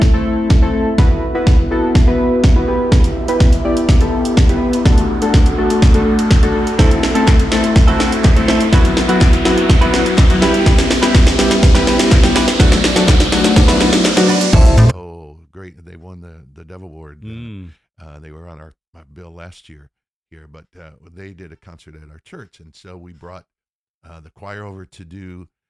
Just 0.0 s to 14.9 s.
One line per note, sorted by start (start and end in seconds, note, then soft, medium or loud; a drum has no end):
0.00 0.96 C4 medium
0.00 4.81 E4 medium
0.00 0.96 A4 medium
0.00 2.64 E5 medium
0.00 kick loud
0.00 snare medium
0.00 riser medium
0.13 0.49 A3 medium
0.13 0.49 C4 medium
0.13 0.49 E4 medium
0.13 0.49 A4 medium
0.50 kick loud
0.50 snare medium
0.62 0.89 A3 medium
0.62 0.89 C4 medium
0.62 0.89 E4 medium
0.62 0.89 A4 loud
0.98 1.25 B3 medium
0.98 4.82 B3 medium
0.98 1.25 E4 medium
0.98 2.66 F#4 medium
0.98 1.25 F#4 medium
0.98 1.25 B4 loud
0.98 kick loud
0.98 snare medium
1.34 1.61 B3 medium
1.34 1.61 E4 medium
1.34 1.61 F#4 medium
1.34 1.61 B4 medium
1.47 kick loud
1.47 snare medium
1.71 1.97 B3 medium
1.71 1.98 E4 medium
1.71 1.98 F#4 medium
1.71 1.98 A4 loud
1.95 kick loud
1.95 snare medium
2.07 2.43 B3 medium
2.07 2.43 E4 medium
2.07 2.43 F#4 medium
2.07 2.43 B4 loud
2.44 kick loud
2.44 snare medium
2.56 2.67 B3 medium
2.56 2.67 E4 medium
2.56 2.68 F#4 medium
2.56 2.67 B4 loud
2.68 3.16 B3 medium
2.68 3.16 E4 medium
2.68 4.83 G4 medium
2.68 3.16 G4 medium
2.68 3.16 B4 medium
2.68 4.83 E5 medium
2.92 kick loud
2.92 snare medium
3.04 closed hi-hat medium
3.28 3.55 B3 medium
3.28 3.55 E4 medium
3.28 3.55 G4 medium
3.28 3.55 B4 medium
3.28 closed hi-hat medium
3.40 kick loud
3.40 snare medium
3.52 closed hi-hat medium
3.65 3.91 B3 medium
3.65 3.91 E4 medium
3.65 3.91 G4 medium
3.65 3.91 D5 loud
3.77 closed hi-hat medium
3.89 kick loud
3.89 snare medium
4.01 4.36 B3 medium
4.01 4.36 E4 medium
4.01 4.36 G4 medium
4.01 4.36 A4 loud
4.01 closed hi-hat soft
4.25 closed hi-hat medium
4.37 kick loud
4.37 snare medium
4.49 4.76 B3 medium
4.49 4.76 E4 medium
4.49 4.76 G4 medium
4.49 4.76 B4 loud
4.49 closed hi-hat soft
4.73 closed hi-hat medium
4.85 5.12 A3 medium
4.85 5.12 D4 medium
4.85 6.77 D4 medium
4.85 6.77 F#4 medium
4.85 5.12 F#4 medium
4.85 8.69 A4 medium
4.85 5.12 A4 loud
4.85 6.77 F#5 medium
4.85 kick loud
4.85 snare medium
4.98 closed hi-hat medium
5.22 5.48 A3 medium
5.22 5.48 D4 medium
5.22 5.48 F#4 medium
5.22 5.49 A4 medium
5.22 closed hi-hat medium
5.34 kick loud
5.34 snare medium
5.46 closed hi-hat medium
5.58 5.84 A3 medium
5.58 5.85 D4 medium
5.58 5.85 F#4 medium
5.58 5.85 A4 medium
5.70 closed hi-hat medium
5.82 kick loud
5.82 snare medium
5.94 6.30 A3 medium
5.94 6.30 D4 medium
5.94 6.30 F#4 medium
5.94 6.30 A4 loud
5.94 closed hi-hat soft
6.19 closed hi-hat medium
6.31 kick loud
6.31 snare medium
6.43 6.69 A3 medium
6.43 6.69 D4 medium
6.43 6.69 F#4 medium
6.43 6.69 A4 loud
6.43 closed hi-hat medium
6.67 closed hi-hat medium
6.79 7.05 A3 medium
6.79 6.97 C4 medium
6.79 8.71 C4 medium
6.79 7.06 C4 medium
6.79 8.71 E4 medium
6.79 7.06 E4 medium
6.79 6.91 E4 medium
6.79 7.06 A4 loud
6.79 6.90 A4 medium
6.79 12.56 E5 medium
6.79 kick loud
6.79 snare medium
6.91 muted clean electric guitar stroke soft
6.91 closed hi-hat medium
7.03 muted clean electric guitar stroke soft
7.03 snare medium
7.15 7.42 A3 medium
7.15 7.42 C4 medium
7.15 7.26 C4 medium
7.15 7.42 E4 medium
7.15 7.27 E4 medium
7.15 7.27 A4 medium
7.15 7.42 A4 medium
7.15 closed hi-hat medium
7.27 kick loud
7.27 snare medium
7.27 clap medium
7.39 muted clean electric guitar stroke medium
7.39 closed hi-hat medium
7.51 7.78 A3 medium
7.51 7.78 C4 medium
7.51 7.78 E4 medium
7.51 7.78 A4 loud
7.51 snare medium
7.63 muted clean electric guitar stroke soft
7.63 closed hi-hat medium
7.75 muted clean electric guitar stroke soft
7.75 kick loud
7.75 snare medium
7.87 8.23 A3 medium
7.87 8.23 C4 medium
7.87 7.98 C4 medium
7.87 8.23 E4 medium
7.87 7.99 E4 medium
7.87 8.23 F#4 loud
7.87 8.00 A4 medium
7.87 closed hi-hat soft
7.99 8.14 C4 medium
7.99 8.12 E4 medium
7.99 8.11 A4 medium
7.99 snare medium
8.12 muted clean electric guitar stroke medium
8.12 closed hi-hat medium
8.24 kick loud
8.24 snare medium
8.24 clap medium
8.36 8.63 A3 medium
8.36 8.63 C4 medium
8.36 8.63 E4 medium
8.36 8.63 A4 loud
8.36 muted clean electric guitar stroke soft
8.36 closed hi-hat soft
8.48 8.66 C4 loud
8.48 8.60 E4 medium
8.48 8.59 A4 loud
8.48 snare medium
8.60 muted clean electric guitar stroke medium
8.60 closed hi-hat medium
8.72 8.99 F#3 loud
8.72 12.56 B3 medium
8.72 8.99 B3 medium
8.72 8.91 E4 medium
8.72 12.56 E4 medium
8.72 8.99 E4 medium
8.72 10.40 F#4 medium
8.72 8.99 F#4 loud
8.72 8.85 F#4 medium
8.72 8.83 B4 loud
8.72 kick loud
8.72 snare medium
8.85 muted clean electric guitar stroke soft
8.85 closed hi-hat medium
8.97 muted clean electric guitar stroke soft
8.97 snare medium
9.08 9.35 F#3 medium
9.08 9.35 B3 medium
9.08 9.35 E4 medium
9.08 9.20 E4 medium
9.08 9.36 F#4 loud
9.08 9.20 F#4 medium
9.08 9.21 B4 medium
9.08 closed hi-hat medium
9.21 kick loud
9.21 snare medium
9.21 clap medium
9.33 muted clean electric guitar stroke medium
9.33 closed hi-hat medium
9.45 9.72 F#3 medium
9.45 9.72 B3 medium
9.45 9.72 E4 medium
9.45 9.72 F#4 loud
9.45 snare loud
9.57 muted clean electric guitar stroke soft
9.57 closed hi-hat medium
9.69 muted clean electric guitar stroke soft
9.69 kick loud
9.69 snare loud
9.81 10.17 F#3 loud
9.81 10.17 B3 medium
9.81 10.17 E4 medium
9.81 9.92 E4 medium
9.81 10.17 F#4 loud
9.81 9.93 F#4 medium
9.81 9.94 B4 medium
9.81 closed hi-hat soft
9.93 10.08 E4 medium
9.93 10.06 F#4 medium
9.93 10.04 B4 medium
9.93 snare medium
10.06 muted clean electric guitar stroke soft
10.06 closed hi-hat medium
10.18 kick loud
10.18 snare medium
10.18 clap medium
10.30 10.42 F#3 loud
10.30 10.41 B3 medium
10.30 10.41 E4 medium
10.30 10.42 F#4 loud
10.30 muted clean electric guitar stroke soft
10.30 closed hi-hat medium
10.42 10.90 G3 medium
10.42 10.90 B3 medium
10.42 10.60 E4 medium
10.42 10.90 E4 medium
10.42 10.90 G4 loud
10.42 12.58 G4 medium
10.42 10.54 G4 medium
10.42 10.53 B4 medium
10.42 snare loud
10.54 muted clean electric guitar stroke soft
10.54 closed hi-hat medium
10.66 10.84 E4 medium
10.66 10.78 G4 medium
10.66 10.77 B4 loud
10.66 kick loud
10.66 snare medium
10.78 muted clean electric guitar stroke medium
10.78 snare loud
10.78 closed hi-hat medium
10.90 muted clean electric guitar stroke soft
10.90 snare loud
10.90 open hi-hat medium
11.02 11.29 G3 medium
11.02 11.29 B3 medium
11.02 11.29 E4 medium
11.02 11.13 E4 medium
11.02 11.29 G4 loud
11.02 11.14 G4 medium
11.02 11.14 B4 medium
11.02 snare loud
11.02 closed hi-hat medium
11.14 muted clean electric guitar stroke soft
11.14 kick loud
11.14 snare loud
11.14 clap medium
11.26 muted clean electric guitar stroke medium
11.26 snare loud
11.26 closed hi-hat medium
11.39 11.65 G3 loud
11.39 11.65 B3 medium
11.39 11.65 E4 medium
11.39 11.65 G4 loud
11.39 snare loud
11.39 open hi-hat medium
11.51 muted clean electric guitar stroke soft
11.51 snare loud
11.51 closed hi-hat medium
11.63 muted clean electric guitar stroke medium
11.63 kick loud
11.63 snare loud
11.75 12.10 G3 loud
11.75 12.10 B3 medium
11.75 12.10 E4 medium
11.75 11.85 E4 medium
11.75 12.11 G4 loud
11.75 11.86 G4 medium
11.75 11.87 B4 medium
11.75 snare loud
11.75 closed hi-hat soft
11.87 12.01 E4 medium
11.87 11.99 G4 medium
11.87 11.98 B4 medium
11.87 snare loud
11.87 open hi-hat medium
11.99 muted clean electric guitar stroke medium
11.99 snare loud
11.99 closed hi-hat medium
12.11 kick loud
12.11 snare loud
12.11 clap medium
12.23 12.50 G3 medium
12.23 12.50 B3 medium
12.23 12.50 E4 medium
12.23 12.50 G4 loud
12.23 muted clean electric guitar stroke medium
12.23 snare loud
12.23 closed hi-hat medium
12.35 12.53 E4 medium
12.35 12.47 G4 loud
12.35 12.46 B4 medium
12.35 snare loud
12.35 open hi-hat medium
12.47 muted clean electric guitar stroke soft
12.47 snare loud
12.47 closed hi-hat medium
12.59 12.86 F#3 medium
12.59 12.78 A3 medium
12.59 12.86 A3 medium
12.59 13.56 A3 medium
12.59 12.86 D4 medium
12.59 13.55 D4 medium
12.59 12.72 D4 medium
12.59 14.51 F#4 medium
12.59 12.86 F#4 loud
12.59 12.70 F#4 medium
12.59 14.51 D5 medium
12.59 kick loud
12.59 snare loud
12.59 shaker medium
12.72 muted clean electric guitar stroke medium
12.72 snare loud
12.72 closed hi-hat medium
12.72 shaker medium
12.84 muted clean electric guitar stroke soft
12.84 snare loud
12.84 open hi-hat medium
12.84 shaker medium
12.96 13.22 F#3 medium
12.96 13.23 A3 medium
12.96 13.07 A3 medium
12.96 13.23 D4 medium
12.96 13.07 D4 medium
12.96 13.08 F#4 medium
12.96 13.23 F#4 loud
12.96 snare loud
12.96 closed hi-hat medium
12.96 shaker medium
13.08 kick loud
13.08 snare loud
13.08 clap medium
13.08 shaker medium
13.20 muted clean electric guitar stroke soft
13.20 snare loud
13.20 closed hi-hat medium
13.20 shaker medium
13.32 13.55 F#3 loud
13.32 13.57 A3 medium
13.32 13.55 D4 medium
13.32 13.56 F#4 loud
13.32 snare loud
13.32 open hi-hat medium
13.32 shaker medium
13.44 muted clean electric guitar stroke soft
13.44 snare loud
13.44 closed hi-hat medium
13.44 shaker medium
13.56 13.66 F#3 medium
13.56 13.66 B3 medium
13.56 14.52 B3 medium
13.56 14.52 D4 medium
13.56 13.66 D4 medium
13.56 13.66 F#4 loud
13.56 muted clean electric guitar stroke soft
13.56 kick loud
13.56 snare loud
13.56 shaker medium
13.68 14.04 F#3 loud
13.68 14.04 B3 medium
13.68 14.04 D4 medium
13.68 13.79 D4 medium
13.68 14.04 E4 loud
13.68 13.80 F#4 medium
13.68 13.80 B4 medium
13.68 snare loud
13.68 closed hi-hat soft
13.68 shaker soft
13.80 13.94 D4 medium
13.80 13.92 F#4 medium
13.80 13.91 B4 medium
13.80 snare loud
13.80 open hi-hat medium
13.80 shaker soft
13.92 muted clean electric guitar stroke soft
13.92 snare loud
13.92 closed hi-hat medium
13.92 shaker medium
14.05 snare loud
14.05 clap medium
14.05 shaker medium
14.17 14.43 F#3 loud
14.17 14.43 B3 medium
14.17 14.44 D4 medium
14.17 14.44 F#4 loud
14.17 muted clean electric guitar stroke soft
14.17 snare loud
14.17 closed hi-hat medium
14.17 shaker medium
14.29 14.47 D4 medium
14.29 14.41 F#4 medium
14.29 14.40 B4 loud
14.29 open hi-hat medium
14.29 shaker medium
14.41 muted clean electric guitar stroke soft
14.41 closed hi-hat medium
14.41 shaker medium
14.53 14.69 A1 loud
14.53 14.80 C4 medium
14.53 14.75 E4 medium
14.53 14.80 E4 medium
14.53 14.92 A4 medium
14.53 14.80 A4 medium
14.53 14.76 A4 medium
14.53 14.92 C5 medium
14.53 14.80 C5 medium
14.53 14.76 C5 loud
14.53 14.92 E5 medium
14.53 14.80 E5 loud
14.53 14.92 C6 medium
14.53 kick loud
14.53 crash loud
14.53 impact medium
14.53 shaker medium
14.65 closed hi-hat medium
14.65 shaker medium
14.77 14.85 A2 loud
14.77 open hi-hat medium
14.77 shaker medium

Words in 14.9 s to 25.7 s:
Oh, great! They won the the Dove Award. Uh, Mm. uh, they were on our, our bill last year here, but uh, they did a concert at our church, and so we brought uh, the choir over to do